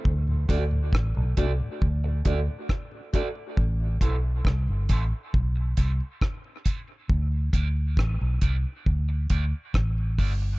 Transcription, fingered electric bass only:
X:1
M:4/4
L:1/16
Q:1/4=68
K:Dmix
V:1 name="Fingered electric bass" clef=bass
D,,2 D,,2 A,,, B,,, C,, z D,,2 D,, z4 z | A,,,2 B,,,2 C,, G,,, A,,, z B,,,2 C,, z4 z | D,,2 D,,2 A,,, B,,, C,, z D,,2 D,, z A,,,2 G,,,2 |]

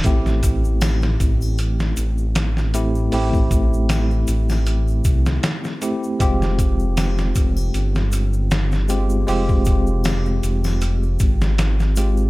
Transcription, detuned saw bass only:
X:1
M:4/4
L:1/8
Q:"Swing 16ths" 1/4=78
K:Am
V:1 name="Detuned saw bass" clef=bass
A,,,3 A,,,2 A,,,3 | A,,,3 A,,,2 C,, z2 | F,,,3 F,,, G,,,4 | F,,,3 F,,,2 _A,,,3 |]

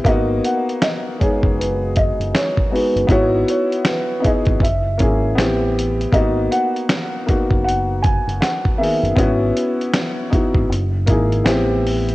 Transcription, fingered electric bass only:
X:1
M:4/4
L:1/16
Q:"Swing 16ths" 1/4=79
K:G#m
V:1 name="Fingered electric bass" clef=bass
G,,,2 z4 z F,,,4 F,,, z3 F,,, | G,,,2 z4 z G,,, F,,,2 G,,,2 =A,,,4 | G,,,2 z4 z F,,,4 F,,, z3 F,,, | G,,,2 z4 z G,,, F,,,2 G,,,2 =A,,,4 |]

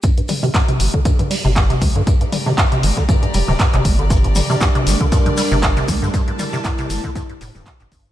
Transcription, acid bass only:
X:1
M:4/4
L:1/16
Q:"Swing 16ths" 1/4=118
K:C
V:1 name="Acid bass" clef=bass
G,, G,, G, C, G,, C, _B, D, G,, G,, G, C, G,, C, B, D, | G,, G,, G, C, G,, C, _B, D, G,, G,, G, C, G,, C, B, D, | G,, G,, G, C, G,, C, _B, D, G,, G,, G, C, G,, C, B, D, | G,, G,, G, C, G,, C, _B, D, G,, G,, A,, G,, C, G,, G,, A,, |]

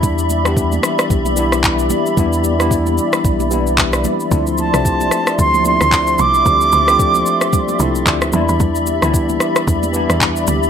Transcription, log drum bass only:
X:1
M:4/4
L:1/16
Q:"Swing 16ths" 1/4=112
K:Ephr
V:1 name="Log drum bass" clef=bass
z16 | z16 | D,,3 C,,3 z2 D,,3 D,,3 C,,2 | D,,2 D,,4 z4 C,,2 D,,2 E,, E,, |
E,,3 D,,3 z2 E,,3 E,,3 D,,2 |]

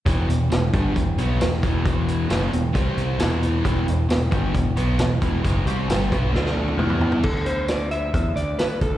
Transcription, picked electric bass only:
X:1
M:4/4
L:1/8
Q:1/4=134
K:Em
V:1 name="Picked electric bass" clef=bass
E,,, E,,, E,,, G,,, E,,, B,,, E,,, E,,,- | E,,,2 F,,, E,,, C,,2 E,,,2 | E,,, E,,, E,,, G,,, E,,, B,,, E,,, E,,, | F,,, C,, G,,, B,,, D,,2 E,,2 |
D,,4 E,, D,, z D,, |]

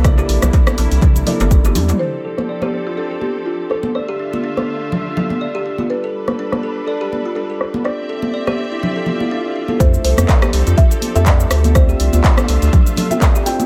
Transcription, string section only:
X:1
M:4/4
L:1/8
Q:"Swing 16ths" 1/4=123
K:Ddor
V:1 name="String section"
[C,G,DE]8 | [F,CGA]8 | [D,A,Fe]8 | [G,DAB]8 |
[CGde]8 | [F,CGA]8 | [D,A,Fe]8 |]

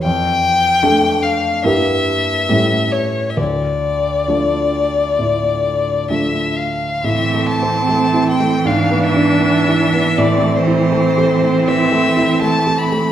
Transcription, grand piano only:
X:1
M:4/4
L:1/8
Q:1/4=76
K:Dm
V:1 name="Grand piano"
F,,2 [A,DA]2 [G,,B,EG]2 [A,,A,^CG]2 | D,,2 [A,DF]2 A,,2 [A,DF]2 | [K:Am] (3A,, A, C (3A, E A, (3^G,, B, D (3B, E B, | (3A,, A, E (3A, A A, (3E, A, E (3A, A A, |]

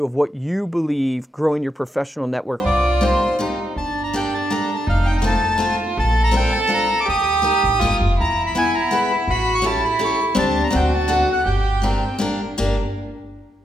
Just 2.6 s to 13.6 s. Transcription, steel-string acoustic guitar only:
X:1
M:3/4
L:1/8
Q:1/4=163
K:Cm
V:1 name="Steel-string acoustic guitar"
z2 [B,CEG] z [B,CEG] z | [K:Gm] z2 [B,DGA] z [B,DGA] z | z2 [A,CFA] z [A,CFA] z | z2 [CDFB] z [CDFB] z |
z2 [B,EGB] z [B,EGB] z | z2 [=B,=E^G=B] z [B,EGB] z | z2 [^C=EGA] z [CEGA] z | [CDGA]2 [CD^FA] z [CDFA] z |
z2 [B,DGB] z [B,DGB] z | [B,DGB] z4 z |]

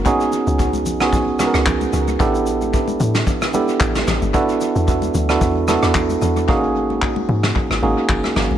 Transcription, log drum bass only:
X:1
M:4/4
L:1/16
Q:"Swing 16ths" 1/4=112
K:Elyd
V:1 name="Log drum bass" clef=bass
z3 C,,3 B,,,2 C,,3 C,,3 C,,2 | =A,,,6 =A,,2 z4 A,,,2 A,,, =G,,, | z3 E,,3 =D,,2 E,,3 E,,3 E,,2 | G,,,6 G,,2 z G,,, G,,, z F,,, z G,,, G,,, |]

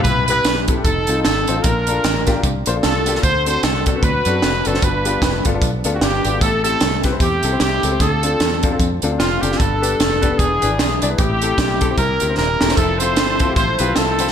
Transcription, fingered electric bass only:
X:1
M:4/4
L:1/8
Q:"Swing" 1/4=151
K:C
V:1 name="Fingered electric bass" clef=bass
C,,2 B,,,2 F,,, C,, _A,,, =A,,, | _B,,,2 A,,,2 C,, B,,, C,,2 | D,,2 C,,2 D,, ^F,, =F,,, ^F,,, | G,,,2 F,,, G,,, B,,, D,, G,,, _A,,, |
A,,,2 C,,2 E,, C,, C,, _D,, | D,,2 E,,2 F,, D,, F,,, ^F,,, | G,,,2 F,,,2 E,,, ^G,,, B,,, C,, | A,,,2 B,,,2 C,, D,, _E,,, =E,,, |
F,,,2 G,,,2 A,,, B,,, C,,2 |]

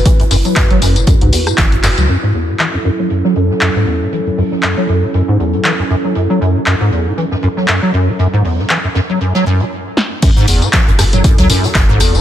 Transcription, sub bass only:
X:1
M:4/4
L:1/16
Q:"Swing 16ths" 1/4=118
K:F#m
V:1 name="Sub bass" clef=bass
z2 F,,, z2 F,,,3 z C,, z2 F,,,3 C,, | z16 | z16 | z16 |
z16 | z2 F,,, z2 F,,,3 z C,, z2 F,,,3 F,,, |]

